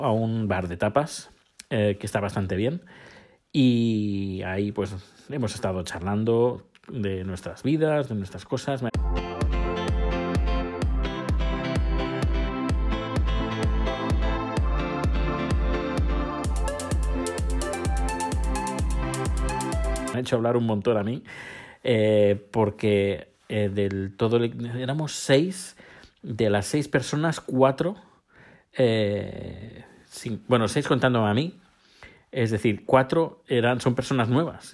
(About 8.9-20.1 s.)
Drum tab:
HH |----------------|----------------|----------------|----------------|
BD |o---o---o---o---|o---o---o---o---|o---o---o---o---|o---o---o---o---|

HH |xxxxxx-xxxxxxxxx|xxxxxx-xxxxxxxxx|
BD |o---o---o---o---|o---o---o---o---|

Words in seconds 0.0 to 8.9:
a un bar de tapas, eh, que está bastante bien. Y ahí, pues, hemos estado charlando de nuestras vidas, de nuestras cosas. Me